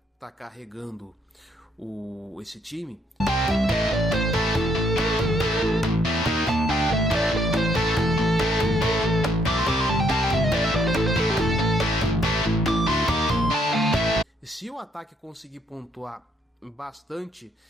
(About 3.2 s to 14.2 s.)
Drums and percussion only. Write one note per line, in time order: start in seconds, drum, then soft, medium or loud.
3.27 cajon slap loud
3.48 cajon bass medium
3.69 cajon bass loud
4.12 cajon slap loud
4.33 cajon bass medium
4.55 cajon bass loud
4.98 cajon slap loud
5.19 cajon bass medium
5.40 cajon bass loud
5.83 cajon slap loud
6.26 cajon bass loud
6.47 cajon bass medium
7.11 cajon bass loud
7.43 cajon slap soft
7.54 cajon slap loud
7.75 cajon bass medium
7.97 cajon bass loud
8.39 cajon slap loud
8.60 cajon bass medium
8.82 cajon bass loud
9.24 cajon slap loud
9.45 cajon bass medium
9.66 cajon bass loud
10.09 cajon slap loud
10.30 cajon bass medium
10.52 cajon bass loud
10.95 cajon slap loud
11.16 cajon bass medium
11.37 cajon bass loud
11.80 cajon slap loud
12.01 cajon bass medium
12.23 cajon bass loud
12.55 cajon slap soft
12.66 cajon slap loud
13.08 cajon bass loud
13.29 cajon bass medium
13.94 cajon bass loud